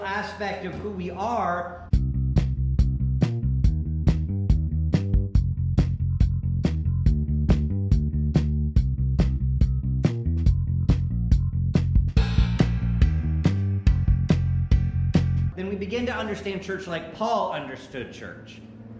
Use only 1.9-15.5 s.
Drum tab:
CC |----------------|----------------|----------------|----------------|
RD |----------------|----------------|----------------|----------------|
HH |x---x---x---x---|x---x---x---x---|x---x---x---x---|x---x---x---x---|
SD |----o-------o---|----o-------o---|----o-------o---|----o-------o---|
BD |o---o---o-------|o---o---o-----o-|o---o---o-------|o---o---o-------|

CC |----------------|----------------|x---------------|----------------|
RD |----------------|----------------|----b---b---b---|b---b---b---b---|
HH |x---x---x---x---|x---x---x---x---|----------------|----------------|
SD |----o-------o--o|----o-------o--o|----o-------oo--|----o-------o-o-|
BD |o---o---o-------|o---o---o-----o-|o-o-----o-------|o-o-----o-------|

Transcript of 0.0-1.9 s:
aspect of who we are,